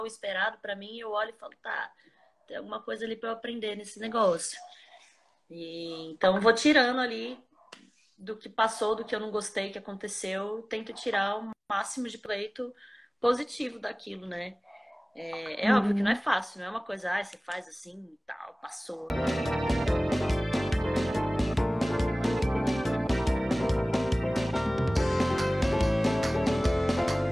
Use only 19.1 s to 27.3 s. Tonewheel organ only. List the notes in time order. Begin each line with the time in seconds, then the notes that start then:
Already playing: E3 A#3 D4 G4 A#4 E5
19.69 F5
19.85 G3 A3 D#4 A4 C5 D#5
20.29 A4 D5
20.71 G3 A3 D#4 A4 C5
21.81 A3 C4 D4 F4
22.37 A4
22.42 D4 G4
22.85 A3 C4 D4 A4
23.10 E4 G4 A#4
23.27 E3 A#3 D4
24.96 F3 A3 D4 G4
25.80 E3 C#4
26.65 C4 D4 E4 F4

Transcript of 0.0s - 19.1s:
o esperado para mim, eu olho e falo, tá, tem alguma coisa ali para eu aprender nesse negócio. E, então, vou tirando ali do que passou, do que eu não gostei, que aconteceu, tento tirar o máximo de pleito positivo daquilo, né? É, é uhum. óbvio que não é fácil, não é uma coisa, ah, você faz assim tal, passou.